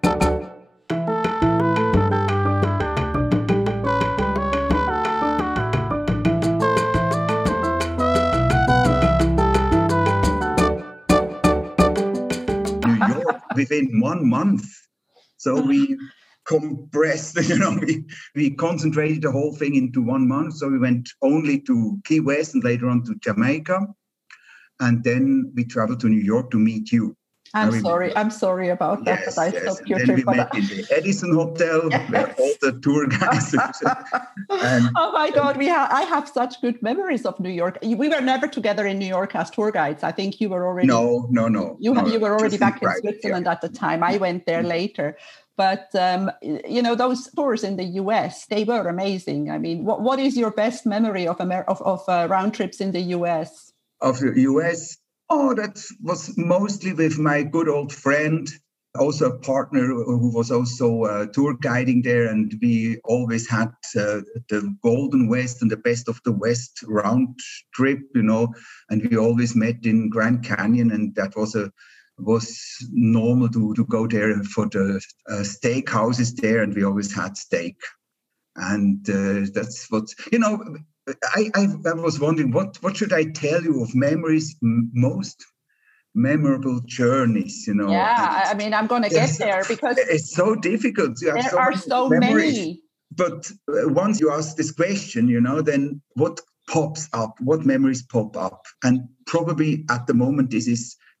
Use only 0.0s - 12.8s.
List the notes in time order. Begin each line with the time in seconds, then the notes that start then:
0.03 D2 F#4 A4 D5, low bongo, high conga, high timbale, claves, maracas
0.20 D2 F#4 A4 D5, low bongo, high conga, high timbale, claves, maracas
0.90 E3 E4 E5, high bongo, high conga, high timbale
1.07 A3 A4 A5, high conga
1.24 high bongo, high conga, high timbale, claves
1.41 A2 E3 E4 E5, high conga, high timbale
1.59 B4, high bongo, high conga
1.76 A3 A4 A5, high conga, high timbale, claves
1.93 G2 A4, high bongo, low bongo, high conga, high timbale, low timbale
2.11 G4 A4 G5 G6, high conga
2.28 G4, high bongo, high conga, high timbale, claves
2.45 D4 D5 D6, high bongo, high conga
2.62 E4, high bongo, high conga, high timbale
2.80 D2 D4 G4 G5 G6, high bongo, high timbale
2.97 high bongo, high conga, low conga, high timbale, claves
3.14 B1 D4 D5 D6, high bongo, high conga, low conga
3.31 A1, high bongo, low bongo, high conga, high timbale, low timbale
3.49 G3 G4 G5, high conga, high timbale, claves
3.66 G3 G4 G5, high bongo, high conga, high timbale
3.83 C#4 B4 C#5 C#6, high conga
4.01 high bongo, high conga, high timbale, claves
4.17 C#2 G3 G4 B4 G5, high conga, high timbale
4.36 C#5, high bongo, high conga
4.52 C#4 C#5 C#6, high conga, high timbale, claves
4.69 D2 B4, high bongo, low bongo, high conga, high timbale, low timbale
4.87 F#4 A4 F#5 F#6, high conga
5.04 high bongo, high conga, high timbale, claves
5.21 D4 D5 D6, high bongo, high conga
5.39 F#4, high bongo, high conga, high timbale
5.56 A1 E4 F#4 F#5 F#6, high bongo, high timbale
5.73 high bongo, high conga, low conga, high timbale, claves
5.90 G1 D4 D5 D6, high bongo, high conga
6.08 A1, high bongo, low bongo, high conga, high timbale
6.25 E3 E4 E5, high conga, high timbale, claves
6.42 E3 E4 E5, high bongo, high conga, high timbale, maracas
6.60 A3 A4 C5 A5, high conga, maracas
6.76 high bongo, high conga, high timbale, claves, maracas
6.94 A2 E3 E4 E5, high conga, high timbale, maracas
7.11 D5, high bongo, high conga, maracas
7.28 A3 A4 A5, high conga, high timbale, claves, maracas
7.45 E2 C5, high bongo, low bongo, high conga, high timbale, low timbale, maracas
7.62 E4 E5 E6, high conga, maracas
7.80 high bongo, high conga, high timbale, claves, maracas
7.98 B3 B4 E5 B5, high bongo, high conga, maracas
8.15 high bongo, high conga, high timbale, maracas
8.32 B1 E4 E5 E6, high bongo, high timbale, maracas
8.50 F#5, high bongo, high conga, low conga, high timbale, claves, maracas
8.67 B1 B3 B4 F#5 B5, high bongo, high conga, low conga, maracas
8.84 C2 E5, high bongo, low bongo, high conga, high timbale, low timbale, maracas
9.02 E3 E4 E5, high conga, high timbale, claves, maracas
9.20 E3 E4 E5, high bongo, high conga, high timbale, maracas
9.37 G3 G4 A4 G5, high conga, maracas
9.54 high bongo, high conga, high timbale, claves, maracas
9.71 G2 E3 E4 E5, high conga, high timbale, maracas
9.89 B4, high bongo, high conga, maracas
10.06 G3 G4 G5, high conga, high timbale, claves, maracas
10.23 D2, high bongo, low bongo, high conga, high timbale, low timbale, maracas
10.41 F#4 A4 F#5 F#6, high conga, maracas
10.57 D2 F#4 A4 D5, low bongo, high conga, high timbale, claves, maracas
11.09 D2 F#4 A4 D5, low bongo, high conga, high timbale, claves, maracas
11.44 D2 F#4 A4 D5, low bongo, high conga, high timbale, claves, maracas
11.78 D2 F#4 A4 D5, low bongo, high conga, high timbale, claves, maracas
11.96 G3 G4 G5, high bongo, high conga, high timbale, maracas
12.13 B3 B4 D5, high conga, maracas
12.30 high bongo, high conga, high timbale, claves, maracas
12.48 D2 G3 G4 G5, high conga, high timbale, maracas
12.65 high bongo, high conga, maracas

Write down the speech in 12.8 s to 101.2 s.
New York within one month. So we compressed, you know, we, we concentrated the whole thing into one month. So we went only to Key West and later on to Jamaica. And then we traveled to New York to meet you. I'm sorry. I'm sorry about that. Yes, I yes. stopped your then trip. we but met in the Edison Hotel where all the tour guys. and oh my God, we have I have such good memories of New York. We were never together in New York as tour guides. I think you were already no, no, no. you, no, you were already back in private, yeah. Switzerland at the time. I went there mm. later. But um, you know those tours in the U.S. they were amazing. I mean, what, what is your best memory of Amer- of, of uh, round trips in the U.S.? Of the US, oh, that was mostly with my good old friend, also a partner who was also uh, tour guiding there, and we always had uh, the Golden West and the Best of the West round trip, you know, and we always met in Grand Canyon, and that was a was normal to, to go there for the uh, steak houses there and we always had steak and uh, that's what you know I, I, I was wondering what what should i tell you of memories m- most memorable journeys you know Yeah, I mean, I'm going to get there because it's so difficult you there so are so memories. many. but uh, once you ask this question you know then what pops up what memories pop up and probably at the moment this is